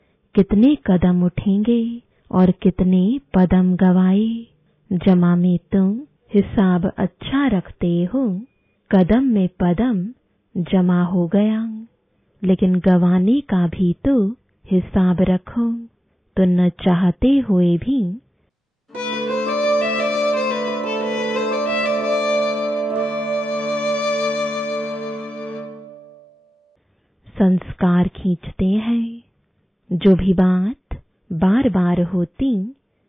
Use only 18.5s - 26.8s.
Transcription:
18.94 22.94 D3 medium
18.94 22.94 A3 medium
18.94 19.12 B4 medium
18.94 19.28 B4 medium
19.13 19.35 B4 medium
19.29 19.50 C5 medium
19.29 20.32 C5 medium
19.46 19.64 D5 medium
19.46 19.83 D5 medium
19.64 19.98 D5 medium
19.81 21.67 E5 medium
19.81 20.01 E5 medium
19.98 20.14 D5 medium
19.98 20.33 D5 medium
20.15 21.50 D5 medium
20.33 20.56 C5 medium
20.33 20.52 C5 medium
20.50 20.67 B4 medium
20.50 20.84 B4 medium
20.67 21.00 B4 medium
20.83 23.76 A4 medium
20.83 21.00 A4 medium
21.00 21.17 B4 medium
21.00 21.37 B4 medium
21.18 21.40 B4 medium
21.34 23.98 C5 medium
21.34 21.54 C5 medium
21.51 21.83 D5 medium
21.51 21.67 D5 medium
21.67 22.90 E5 medium
21.67 21.87 E5 medium
21.83 22.01 D5 medium
21.83 22.00 D5 medium
22.01 22.95 D5 medium
22.01 22.76 D5 medium
22.90 25.56 A3 medium
22.90 25.20 E5 medium
22.94 25.57 D3 medium
22.94 26.24 D5 medium
22.94 25.55 D5 medium

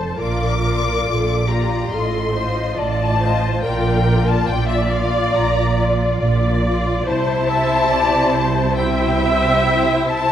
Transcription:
0.00 0.19 A4 medium
0.00 0.19 C5 medium
0.00 0.20 A5 medium
0.19 0.97 A#1 medium
0.19 0.97 A#2 medium
0.19 0.63 F4 medium
0.19 1.05 A#4 medium
0.19 0.63 D5 medium
0.19 1.47 D6 loud
0.64 1.47 F4 medium
0.64 1.48 D5 medium
1.06 1.82 A#1 medium
1.06 1.82 A#2 medium
1.06 1.49 A4 medium
1.49 1.91 F4 medium
1.49 1.92 G4 medium
1.49 1.91 D5 medium
1.49 1.92 A#5 medium
1.91 2.68 A1 medium
1.91 2.68 A2 medium
1.91 2.33 F4 medium
1.91 2.36 A4 medium
1.91 2.33 D#5 medium
1.91 2.79 C6 medium
2.34 3.19 F4 medium
2.34 2.78 C5 medium
2.34 3.20 D#5 medium
2.77 3.55 A1 medium
2.77 3.55 A2 medium
2.77 3.20 D5 medium
2.77 3.64 A5 loud
3.21 3.64 F4 medium
3.21 3.65 C5 medium
3.21 3.64 D#5 medium
3.63 4.40 A#1 loud
3.63 4.40 A#2 medium
3.63 4.06 F4 medium
3.63 4.50 A#4 medium
3.63 4.05 D5 medium
3.63 4.27 G5 loud
4.07 4.90 F4 medium
4.07 4.91 D5 medium
4.28 4.50 A5 loud
4.49 5.25 A#1 medium
4.49 5.26 A#2 medium
4.49 6.19 D5 loud
4.49 4.71 G5 loud
4.68 4.91 E5 loud
4.92 5.76 F4 medium
4.92 5.76 D5 medium
4.92 5.35 F5 loud
5.34 6.11 A#1 medium
5.34 6.11 A#2 medium
5.34 5.78 A#5 loud
5.78 6.63 F4 medium
5.78 6.63 D5 medium
6.20 6.98 A#1 medium
6.20 6.97 A#2 medium
6.20 7.06 D5 loud
6.65 7.07 F4 medium
6.65 7.07 D5 medium
7.06 10.31 C2 loud
7.06 10.31 C3 medium
7.06 8.73 E4 medium
7.06 7.50 C5 loud
7.06 8.74 C5 medium
7.06 8.74 A5 loud
7.49 7.92 E5 medium
7.91 8.34 D5 medium
8.34 8.78 C5 medium
8.77 10.31 E4 medium
8.77 10.31 C5 medium
8.77 10.31 E5 loud
8.77 10.08 G5 loud
10.07 10.31 A5 loud

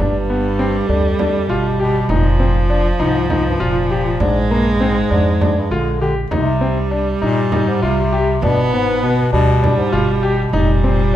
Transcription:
0.00 0.80 G1 medium
0.00 0.89 G2 medium
0.00 2.11 G3 medium
0.00 0.15 D4 medium
0.29 0.44 B3 medium
0.59 0.74 C4 medium
0.88 1.43 D2 medium
0.88 1.50 F2 medium
0.88 1.05 D4 medium
1.19 1.34 D4 medium
1.19 frame drum medium
1.48 2.03 G1 medium
1.48 1.79 B2 medium
1.48 1.65 F4 medium
1.80 2.11 B2 medium
1.80 1.95 G4 medium
2.09 2.90 F1 loud
2.09 2.70 A#2 medium
2.09 4.22 F3 medium
2.09 2.25 D#4 medium
2.09 frame drum medium
2.40 2.55 C4 medium
2.70 2.85 D4 medium
2.99 3.54 C2 medium
2.99 3.43 G#2 medium
2.99 3.15 D#4 medium
3.30 3.45 D#4 medium
3.30 frame drum medium
3.47 3.62 G2 medium
3.60 4.14 F1 medium
3.60 4.22 A#2 medium
3.60 3.75 F4 medium
3.90 4.06 G4 medium
4.20 5.01 A#1 medium
4.20 4.53 G#2 medium
4.20 6.01 G#3 medium
4.20 4.36 D4 medium
4.20 frame drum medium
4.51 4.83 G2 medium
4.51 4.66 A#3 medium
4.80 5.11 G#2 medium
4.80 4.96 C4 medium
5.10 5.65 F2 medium
5.10 5.53 G#2 medium
5.10 5.26 D4 medium
5.41 5.56 D4 medium
5.41 frame drum medium
5.57 5.72 G2 medium
5.71 6.25 A#1 medium
5.71 6.00 D3 medium
5.71 5.87 F4 medium
6.01 6.15 D3 medium
6.01 6.17 G4 medium
6.30 7.13 C2 medium
6.30 6.87 C3 medium
6.30 8.39 G3 medium
6.30 6.46 D#4 medium
6.30 frame drum medium
6.61 6.76 C4 medium
6.91 7.06 D4 medium
7.21 7.76 G2 medium
7.21 7.69 A#2 medium
7.21 7.37 D#4 medium
7.52 7.67 D#4 medium
7.52 frame drum medium
7.67 7.83 G#2 medium
7.82 8.37 C2 medium
7.82 8.45 C3 medium
7.82 7.98 F4 medium
8.12 8.28 G4 medium
8.42 9.23 G1 loud
8.42 8.74 B2 loud
8.42 9.30 B3 medium
8.42 8.58 D4 medium
8.42 frame drum medium
8.73 9.04 G#2 medium
8.73 8.88 B3 medium
9.03 9.32 B2 medium
9.03 9.18 B3 medium
9.33 9.87 D2 medium
9.33 9.79 B2 loud
9.33 10.50 G3 medium
9.33 9.48 D4 medium
9.63 9.78 D4 medium
9.63 frame drum medium
9.77 9.94 G#2 medium
9.92 10.47 G1 medium
9.92 10.53 B2 medium
9.92 10.08 F4 medium
10.23 10.38 G4 medium
10.53 11.15 F1 medium
10.53 11.15 A#2 medium
10.53 11.15 G3 medium
10.53 10.69 D#4 medium
10.53 frame drum soft
10.84 10.99 C4 medium

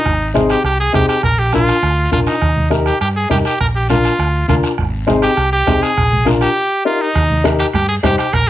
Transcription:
0.00 0.32 D#4 medium
0.05 0.53 G#1 loud
0.05 bombo low medium
0.05 bombo rim medium
0.05 long guiro medium
0.34 0.55 C4 medium
0.34 0.55 D#4 medium
0.34 0.56 G#4 medium
0.34 bombo rim medium
0.34 high conga medium
0.34 short guiro medium
0.49 0.64 G4 medium
0.49 bombo rim medium
0.49 short guiro medium
0.64 0.88 C2 medium
0.64 0.79 G4 medium
0.64 bombo rim medium
0.64 long guiro medium
0.80 0.93 G#4 medium
0.93 1.06 C2 medium
0.93 1.14 C4 medium
0.93 1.14 D#4 medium
0.93 1.08 G4 medium
0.93 1.14 G#4 medium
0.93 bombo low medium
0.93 bombo rim medium
0.93 high conga medium
0.93 short guiro medium
1.09 1.23 G4 medium
1.09 bombo rim medium
1.09 short guiro medium
1.23 1.71 A#1 loud
1.23 1.40 A#4 loud
1.23 bombo low medium
1.23 bombo rim medium
1.23 long guiro medium
1.39 1.53 G4 medium
1.52 1.74 D4 medium
1.52 1.74 F4 medium
1.52 2.09 F4 medium
1.52 1.74 A#4 medium
1.52 bombo rim medium
1.52 high conga medium
1.52 short guiro medium
1.68 bombo rim medium
1.68 short guiro medium
1.82 2.06 D2 medium
1.82 bombo rim medium
1.82 long guiro medium
2.11 2.24 A#1 medium
2.11 2.32 D4 medium
2.11 2.32 F4 medium
2.11 2.19 F4 medium
2.11 2.33 A#4 medium
2.11 bombo low medium
2.11 bombo rim medium
2.11 high conga medium
2.11 short guiro medium
2.27 2.69 D#4 medium
2.27 bombo rim medium
2.27 short guiro medium
2.42 2.89 D#2 loud
2.42 bombo low medium
2.42 bombo rim medium
2.42 long guiro medium
2.56 high conga medium
2.70 2.92 D#4 medium
2.70 2.92 G4 medium
2.70 2.92 A#4 medium
2.70 bombo rim medium
2.70 high conga medium
2.70 short guiro medium
2.86 3.00 G4 medium
2.86 bombo rim medium
2.86 short guiro medium
3.01 3.25 G2 medium
3.01 3.08 G4 medium
3.01 bombo rim medium
3.01 long guiro medium
3.16 3.30 G#4 medium
3.29 3.42 G2 medium
3.29 3.51 D#4 medium
3.29 3.51 G4 medium
3.29 3.37 G4 medium
3.29 3.51 A#4 medium
3.29 bombo low medium
3.29 bombo rim medium
3.29 high conga medium
3.29 short guiro medium
3.45 3.60 G4 medium
3.45 bombo rim medium
3.45 short guiro medium
3.60 4.08 A#1 loud
3.60 3.67 A#4 medium
3.60 bombo low medium
3.60 bombo rim medium
3.60 long guiro medium
3.75 3.89 G4 medium
3.89 4.10 D4 medium
3.89 4.45 F4 medium
3.89 4.10 F4 medium
3.89 4.11 A#4 medium
3.89 bombo rim medium
3.89 high conga medium
3.89 short guiro medium
4.04 bombo rim medium
4.04 short guiro medium
4.19 4.43 D2 medium
4.19 bombo rim medium
4.19 long guiro medium
4.48 4.61 D2 medium
4.48 4.69 D4 medium
4.48 4.69 F4 medium
4.48 4.55 F4 medium
4.48 4.70 A#4 medium
4.48 bombo low medium
4.48 bombo rim medium
4.48 high conga medium
4.48 short guiro medium
4.63 bombo rim medium
4.63 short guiro medium
4.78 5.26 G#1 loud
4.78 bombo low medium
4.78 bombo rim medium
4.78 long guiro medium
5.07 5.28 C4 medium
5.07 5.28 D#4 medium
5.07 5.29 G#4 medium
5.07 bombo rim medium
5.07 high conga medium
5.07 short guiro medium
5.22 5.50 G4 medium
5.22 bombo rim medium
5.22 short guiro medium
5.37 5.61 C2 medium
5.37 bombo rim medium
5.37 long guiro medium
5.53 5.84 G4 medium
5.66 5.79 C2 medium
5.66 5.88 C4 medium
5.66 5.88 D#4 medium
5.66 5.88 G#4 medium
5.66 bombo low medium
5.66 bombo rim medium
5.66 high conga medium
5.66 short guiro medium
5.82 6.27 G#4 loud
5.82 bombo rim medium
5.82 short guiro medium
5.97 6.44 A#1 medium
5.97 bombo low medium
5.97 bombo rim medium
5.97 long guiro medium
6.12 high conga medium
6.25 6.47 D4 medium
6.25 6.47 F4 medium
6.25 6.47 A#4 medium
6.25 bombo rim medium
6.25 high conga medium
6.25 short guiro medium
6.41 6.83 G4 medium
6.41 bombo rim medium
6.41 short guiro medium
6.85 7.06 D#4 medium
6.85 7.03 F4 medium
6.85 7.06 G4 medium
6.85 7.06 A#4 medium
7.02 7.45 D#4 medium
7.15 7.62 D#2 loud
7.15 bombo low medium
7.15 bombo rim medium
7.15 high timbale medium
7.15 long guiro medium
7.30 high conga medium
7.44 7.65 D#4 medium
7.44 7.65 G4 medium
7.44 7.65 A#4 medium
7.44 bombo rim medium
7.44 high conga medium
7.44 high timbale medium
7.44 short guiro medium
7.59 7.66 G4 medium
7.59 bombo rim medium
7.59 high timbale medium
7.59 short guiro medium
7.73 7.98 G2 medium
7.73 7.88 G4 medium
7.73 bombo rim medium
7.73 low conga medium
7.73 high timbale medium
7.73 long guiro medium
7.89 7.95 G#4 medium
8.03 8.15 G2 medium
8.03 8.24 D#4 medium
8.03 8.24 G4 medium
8.03 8.18 G4 loud
8.03 8.24 C5 medium
8.03 bombo low medium
8.03 bombo rim medium
8.03 high conga medium
8.03 high timbale medium
8.03 short guiro medium
8.18 8.35 G4 medium
8.18 bombo rim medium
8.18 high timbale medium
8.18 short guiro medium
8.33 8.50 A#1 loud
8.33 8.49 A#4 loud
8.33 bombo low medium
8.33 bombo rim medium
8.33 high timbale medium
8.33 long guiro medium

